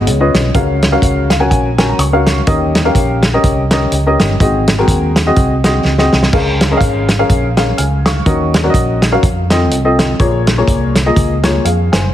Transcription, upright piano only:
0.06 0.51 C#3 medium
0.20 0.46 C#4 medium
0.20 0.46 F4 medium
0.20 0.46 B4 medium
0.20 0.46 D#5 medium
0.54 1.26 C#3 medium
0.54 0.84 C#4 medium
0.54 0.84 F#4 medium
0.54 0.84 A#4 medium
0.54 0.84 F5 medium
0.92 1.29 C#4 medium
0.92 1.29 F#4 medium
0.92 1.29 A#4 medium
0.92 1.28 F5 medium
1.30 1.40 F5 medium
1.40 1.67 C#4 medium
1.40 1.67 F#4 medium
1.40 1.67 A#4 medium
1.40 1.50 F#5 medium
1.40 1.48 G#5 medium
1.50 1.77 G#5 medium
1.78 2.01 C#4 medium
1.78 2.01 F#4 medium
1.78 2.01 A#4 medium
1.78 2.01 G#5 medium
1.89 1.98 A#5 medium
1.99 2.44 C#6 medium
2.13 2.39 C#4 medium
2.13 2.39 F#4 medium
2.13 2.39 A#4 medium
2.13 2.39 F5 medium
2.47 3.19 D#3 medium
2.47 2.76 C#4 medium
2.47 2.77 G4 medium
2.47 2.77 A#4 medium
2.47 2.77 D#5 medium
2.85 3.22 C#4 medium
2.85 3.21 G4 medium
2.85 3.22 A#4 medium
2.85 3.22 F5 medium
3.34 3.60 C#4 medium
3.34 3.60 G4 medium
3.34 3.60 A#4 medium
3.34 3.60 D#5 medium
3.72 3.95 C#4 medium
3.72 3.95 G4 medium
3.72 3.95 A#4 medium
3.72 3.95 D#5 medium
4.06 4.32 C#4 medium
4.06 4.32 G4 medium
4.06 4.32 A#4 medium
4.06 4.32 D#5 medium
4.41 5.12 G#2 medium
4.41 4.70 C4 medium
4.41 4.70 F#4 medium
4.41 4.70 G#4 medium
4.41 4.70 D#5 medium
4.78 5.15 C4 medium
4.78 5.15 F#4 medium
4.78 5.15 G#4 medium
4.78 5.15 A#4 medium
5.27 5.53 C4 medium
5.27 5.53 F#4 medium
5.27 5.53 G#4 medium
5.27 5.53 D#5 loud
5.64 5.87 C4 medium
5.64 5.87 F#4 medium
5.64 5.87 G#4 medium
5.64 5.87 D#5 medium
5.99 6.24 C4 medium
5.99 6.24 F#4 medium
5.99 6.24 G#4 medium
5.99 6.24 D#5 medium
6.33 7.05 C#3 medium
6.33 6.62 C#4 medium
6.33 6.63 G#4 medium
6.33 6.63 A#4 medium
6.33 6.63 F5 medium
6.71 7.08 C#4 medium
6.71 7.07 G#4 medium
6.71 7.08 A#4 medium
6.71 6.76 D#5 medium
6.77 7.10 F5 medium
7.19 7.46 C#4 medium
7.19 7.46 G#4 medium
7.19 7.46 A#4 medium
7.19 7.46 F5 medium
7.57 7.80 C#4 medium
7.57 7.80 G#4 medium
7.57 7.80 A#4 medium
7.57 7.78 F5 medium
7.78 8.04 G#5 soft
7.78 8.04 F6 medium
8.06 8.52 F5 soft
8.06 8.52 C#6 medium
8.26 8.98 D#3 medium
8.26 8.56 C#4 medium
8.26 8.56 F#4 medium
8.26 8.56 A#4 medium
8.26 8.56 D#5 medium
8.64 9.01 C#4 medium
8.64 9.01 F#4 medium
8.64 9.00 A#4 medium
8.64 8.69 D5 medium
8.70 9.04 D#5 medium
9.12 9.23 C#4 medium
9.12 9.23 F#4 medium
9.12 9.23 A#4 medium
9.12 9.23 F5 medium
9.51 9.74 C4 medium
9.51 9.74 F4 medium
9.51 9.74 A4 medium
9.51 9.74 D#5 medium
9.85 10.11 C4 medium
9.85 10.11 F4 medium
9.85 10.11 A4 medium
9.85 10.11 D#5 medium
10.19 10.92 A#2 medium
10.19 10.49 A#3 medium
10.19 10.49 F4 medium
10.19 10.49 G#4 medium
10.19 10.49 C#5 medium
10.58 10.95 A#3 medium
10.58 10.95 F4 medium
10.58 10.95 G#4 medium
10.58 10.95 C#5 medium
11.06 11.33 A#3 medium
11.06 11.33 F4 medium
11.06 11.33 G#4 medium
11.06 11.33 D#5 medium
11.44 11.67 A#3 medium
11.44 11.67 F4 medium
11.44 11.64 G#4 medium
11.44 11.65 C#5 medium
11.65 11.92 G#4 medium
11.65 11.92 F5 medium
11.92 12.14 C5 medium
11.92 12.14 G#5 medium

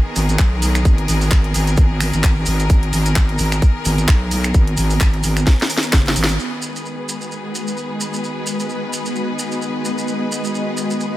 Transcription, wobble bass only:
0.16 0.37 G#1 medium
0.39 0.84 B1 medium
0.85 1.07 G#1 loud
1.08 1.53 G#1 loud
1.54 1.76 G#1 medium
1.78 2.12 G#1 loud
2.14 2.45 G#1 loud
2.47 2.68 G#1 loud
2.70 2.91 G#1 loud
2.93 3.37 G#1 loud
3.39 3.61 G#1 medium
3.85 4.07 G#1 loud
4.08 4.53 B1 medium
4.54 4.76 G#1 loud
4.77 5.22 G#1 loud
5.24 5.45 G#1 medium
5.93 6.14 F#1 loud
6.16 6.37 G#1 medium

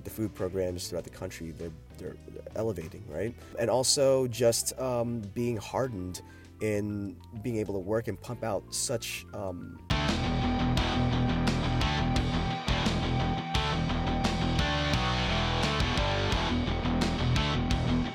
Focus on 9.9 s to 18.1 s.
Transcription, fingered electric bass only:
9.91 10.07 D2 loud
10.08 10.24 E1 medium
10.26 10.42 E1 medium
10.43 10.59 E1 medium
10.60 10.76 E1 medium
10.78 10.94 E1 medium
10.95 11.11 E1 medium
11.12 11.28 E1 medium
11.30 11.62 E1 medium
11.65 11.80 E1 medium
11.81 11.98 D2 medium
11.99 12.15 E1 medium
12.16 12.32 E1 medium
12.33 12.49 E1 medium
12.50 muted fingered electric bass stroke soft
12.68 12.84 E1 loud
12.85 13.01 E1 medium
13.02 13.19 E1 medium
13.20 13.36 E1 medium
13.37 muted fingered electric bass stroke soft
13.55 13.71 D2 medium
13.72 13.88 E1 medium
13.89 14.05 E1 medium
14.06 14.23 E1 medium
14.24 14.40 E1 medium
14.41 14.58 E1 medium
14.59 14.91 D2 medium
14.94 15.26 B1 medium
15.28 15.60 E1 medium
15.63 15.79 D2 medium
15.81 15.96 E1 medium
15.98 16.30 G1 medium
16.32 16.48 E1 medium
16.50 16.66 E1 medium
16.67 16.83 E1 medium
16.84 17.16 E1 medium
17.19 17.35 E1 medium
17.36 17.52 D2 medium
17.54 17.70 E1 medium
17.71 17.87 E1 medium
17.88 18.04 E1 medium
18.06 muted fingered electric bass stroke soft

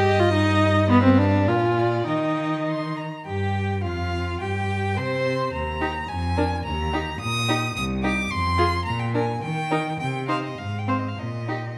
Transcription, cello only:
0.00 1.49 G2 medium
1.47 2.07 A#2 medium
2.07 3.04 D#3 soft
3.27 3.86 G2 medium
3.85 4.42 F2 medium
4.42 5.00 G2 medium
4.98 5.53 C3 medium
5.54 6.00 D#2 medium
6.10 6.57 F2 medium
6.66 7.12 D#2 medium
7.21 7.67 A#2 medium
7.76 8.22 C2 medium
8.31 8.77 F2 medium
8.87 9.34 A#2 medium
9.43 9.90 D#3 medium
10.00 10.48 C3 medium
10.58 11.08 G#2 medium
11.18 11.69 A#2 soft

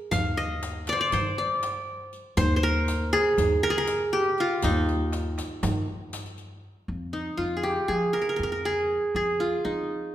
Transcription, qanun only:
0.00 0.25 A#4 medium
0.11 1.00 F5 loud
0.37 0.95 D#5 medium
0.89 1.13 C5 medium
0.89 1.00 D5 medium
1.01 1.38 D5 medium
1.13 2.19 C5 medium
1.38 2.37 D5 medium
2.37 2.56 C5 loud
2.56 3.62 C5 medium
2.63 3.63 A#4 loud
3.13 3.70 G#4 loud
3.63 3.77 A#4 loud
3.70 4.19 G#4 medium
3.78 4.91 A#4 loud
4.13 5.39 G4 medium
4.40 5.75 F4 medium
4.64 6.35 D#4 medium
7.13 8.57 D#4 medium
7.37 8.72 F4 medium
7.57 7.69 G#4 medium
7.63 7.94 G4 medium
7.88 8.65 G#4 medium
8.13 8.21 A#4 medium
8.22 8.29 A#4 medium
8.29 8.36 A#4 medium
8.36 8.43 A#4 medium
8.43 8.52 A#4 medium
8.52 9.65 A#4 medium
8.65 9.15 G#4 medium
9.16 10.15 G#4 medium
9.40 10.15 F4 medium
9.65 10.15 D#4 medium

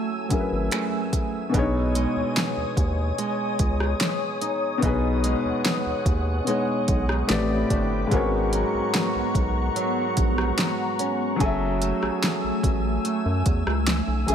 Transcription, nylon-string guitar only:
0.00 1.75 F#3 medium
0.00 0.71 A3 medium
0.00 0.30 E4 medium
0.00 0.73 G#4 medium
0.31 0.71 E4 medium
0.72 1.62 A3 medium
0.72 1.54 E4 medium
0.72 4.23 G#4 medium
1.54 4.81 B2 medium
1.54 4.40 D#4 medium
1.95 3.17 G#3 medium
3.18 5.23 G#3 medium
4.42 4.82 D#4 medium
4.83 7.29 B2 medium
4.83 7.38 D#4 medium
5.24 6.46 G#3 medium
6.47 7.38 G#3 medium
7.29 8.11 A2 medium
7.71 8.12 D4 medium
8.12 11.40 G#2 medium
8.12 10.99 C#4 medium
8.53 9.76 F#3 medium
9.76 11.40 F#3 medium
10.99 14.34 C#4 medium
11.40 14.34 F#3 medium
11.40 14.28 G#4 medium
11.81 13.04 A3 medium
13.05 14.34 A3 medium
14.28 14.34 G#4 medium

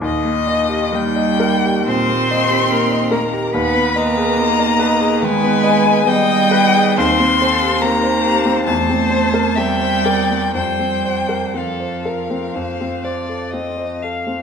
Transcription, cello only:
0.03 0.94 D#3 medium
0.93 1.86 G3 medium
1.87 3.14 C4 loud
3.13 3.53 A#3 medium
3.53 3.94 B3 medium
3.97 5.25 A#3 loud
5.24 6.06 G#3 loud
6.07 6.99 G3 loud
6.98 7.83 C4 medium
7.82 8.66 A#3 loud
8.67 9.60 A3 medium
9.58 10.55 G3 medium
10.55 11.56 G3 medium
11.55 14.03 F3 medium

